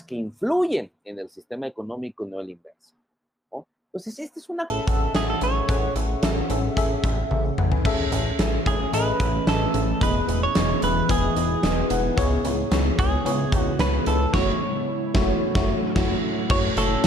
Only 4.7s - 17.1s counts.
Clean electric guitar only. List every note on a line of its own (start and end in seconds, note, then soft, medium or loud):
4.70 5.12 A4 medium
5.16 5.28 G#4 medium
5.30 5.42 A4 medium
5.43 5.93 C#5 medium
8.67 8.94 G#4 medium
8.94 9.48 B4 medium
9.49 10.02 A4 medium
10.03 10.43 B4 medium
10.43 10.80 C#5 loud
10.84 11.08 B4 medium
11.11 11.87 G#4 medium
12.99 13.59 G#4 medium
13.59 13.80 F#4 medium
13.80 14.07 B4 medium
14.07 14.32 A4 medium
14.34 15.92 C#5 loud
16.51 16.58 C#5 loud
16.78 17.06 A4 medium